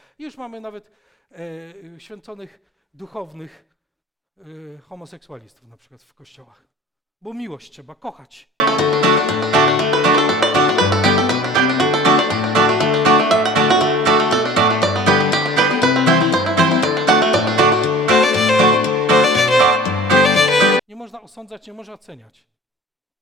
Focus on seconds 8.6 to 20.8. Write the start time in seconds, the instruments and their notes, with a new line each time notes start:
Already playing: steel-string acoustic guitar C#3, five-string banjo A3
8.67 five-string banjo A4
8.78 steel-string acoustic guitar D3, five-string banjo F#4
8.93 five-string banjo D4
9.03 steel-string acoustic guitar D3 A3 D4 F#4, mandolin A3 F#4 D5 A5, five-string banjo D4
9.17 five-string banjo D4, steel-string acoustic guitar D4 F#4
9.29 steel-string acoustic guitar A2, five-string banjo D4
9.42 five-string banjo D4
9.53 steel-string acoustic guitar D3 A3 D4 F#4, mandolin A3 F#4 D5 A5, five-string banjo A3
9.68 five-string banjo D4
9.79 steel-string acoustic guitar D3, five-string banjo A3
9.93 five-string banjo B4
10.04 steel-string acoustic guitar D3 A3 D4 F#4, mandolin A3 F#4 D5 A5, five-string banjo D4
10.14 five-string banjo A4 B4
10.29 steel-string acoustic guitar A2, five-string banjo A4
10.42 five-string banjo D5
10.54 steel-string acoustic guitar D3 A3 D4 F#4, mandolin A3 F#4 D5 A5, five-string banjo D4
10.68 five-string banjo D4, steel-string acoustic guitar D4 F#4
10.78 steel-string acoustic guitar G2, five-string banjo B4
10.92 five-string banjo A4
11.04 steel-string acoustic guitar D3 G3 B3 G4, mandolin B3 G4 D5 G5, five-string banjo G4
11.18 steel-string acoustic guitar B3 G4, five-string banjo A4
11.29 steel-string acoustic guitar B2, five-string banjo B4
11.44 five-string banjo D4
11.55 steel-string acoustic guitar C3, five-string banjo G3, mandolin B3 G4 D5 G5
11.69 five-string banjo D4
11.80 steel-string acoustic guitar D3, five-string banjo F#4
11.94 five-string banjo A4
12.05 steel-string acoustic guitar D3 A3 D4 F#4, mandolin A3 F#4 D5 A5, five-string banjo D4
12.18 steel-string acoustic guitar D4 F#4, five-string banjo D5
12.30 steel-string acoustic guitar A2, five-string banjo D4
12.44 five-string banjo D4
12.55 steel-string acoustic guitar D3 A3 D4 F#4, mandolin A3 F#4 D5 A5, five-string banjo D4
12.69 five-string banjo A3, steel-string acoustic guitar D4 F#4
12.80 steel-string acoustic guitar D3, five-string banjo A3
12.94 five-string banjo D4
13.05 steel-string acoustic guitar D3 A3 D4 F#4, mandolin A3 F#4 D5 A5, five-string banjo D4
13.18 five-string banjo A3, steel-string acoustic guitar D4 F#4
13.31 steel-string acoustic guitar A2, five-string banjo E5
13.45 five-string banjo F#5
13.55 steel-string acoustic guitar D3 A3 D4 F#4, mandolin A3 F#4 D5 A5, five-string banjo D4
13.69 steel-string acoustic guitar D4 F#4, five-string banjo F#4
13.81 steel-string acoustic guitar D3, five-string banjo A3
14.05 steel-string acoustic guitar D3 A3 D4 F#4, mandolin A3 F#4 D5 A5, five-string banjo A4
14.20 five-string banjo A3
14.31 steel-string acoustic guitar B2, five-string banjo A4
14.45 five-string banjo D4
14.56 steel-string acoustic guitar A2, mandolin A3 F#4 D5 A5, five-string banjo D4
14.70 five-string banjo A3
14.82 steel-string acoustic guitar G2, five-string banjo D5
14.96 five-string banjo B3
15.06 steel-string acoustic guitar D3 G3 B3 G4, mandolin B3 G4 D5 G5, five-string banjo B4
15.20 five-string banjo G3
15.32 steel-string acoustic guitar D3, five-string banjo G4
15.46 five-string banjo D4
15.56 steel-string acoustic guitar D3 G3 B3 G4, mandolin B3 G4 D5 G5, five-string banjo B4
15.70 five-string banjo G3, steel-string acoustic guitar B3 G4
15.82 steel-string acoustic guitar C3, five-string banjo B4
15.96 five-string banjo C4
16.06 steel-string acoustic guitar E3 G3 C4 E4, mandolin C4 E4 C5 G5, five-string banjo E4
16.20 five-string banjo C4, steel-string acoustic guitar C4 E4
16.32 steel-string acoustic guitar G2, five-string banjo C5
16.46 five-string banjo E4
16.57 steel-string acoustic guitar E3 G3 C4 E4, mandolin C4 E4 C5 G5, five-string banjo C5
16.71 steel-string acoustic guitar C4 E4, five-string banjo E4
16.82 steel-string acoustic guitar D3, five-string banjo D5
16.97 five-string banjo D4
17.07 steel-string acoustic guitar D3 A3 D4 F#4, mandolin A3 F#4 D5 A5, five-string banjo F#5
17.22 five-string banjo A3, steel-string acoustic guitar D4 F#4
17.33 steel-string acoustic guitar A2, five-string banjo D5
17.47 five-string banjo D4
17.58 steel-string acoustic guitar D3 A3 D4 F#4, mandolin A3 F#4 D5 A5, five-string banjo F#4
17.72 five-string banjo D4, steel-string acoustic guitar D4 F#4
17.83 steel-string acoustic guitar D3
18.08 steel-string acoustic guitar D3 A3 D4 F#4, mandolin A3 F#4 D5 A5, fiddle C5
18.22 steel-string acoustic guitar D4 F#4, fiddle D5
18.34 steel-string acoustic guitar A2, fiddle D5
18.48 fiddle C5
18.59 steel-string acoustic guitar D3 A3 D4 F#4, mandolin A3 F#4 D5 A5
18.73 steel-string acoustic guitar D4 F#4
18.84 steel-string acoustic guitar D3
19.09 steel-string acoustic guitar D3 A3 D4 F#4, mandolin A3 F#4 D5 A5, fiddle C5
19.23 steel-string acoustic guitar D4 F#4, fiddle D5
19.35 steel-string acoustic guitar B2, fiddle D5
19.49 fiddle C5
19.59 steel-string acoustic guitar A2, mandolin A3 F#4 D5 A5
19.85 steel-string acoustic guitar G2
20.10 steel-string acoustic guitar D3 G3 B3 G4, mandolin B3 G4 D5 G5, fiddle C5
20.25 fiddle D5
20.35 steel-string acoustic guitar D3, fiddle D5
20.49 fiddle B4
20.60 steel-string acoustic guitar D3 G3 B3 G4, mandolin B3 G4 D5 G5
20.74 steel-string acoustic guitar B3 G4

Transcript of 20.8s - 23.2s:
Nie można osądzać, nie można oceniać.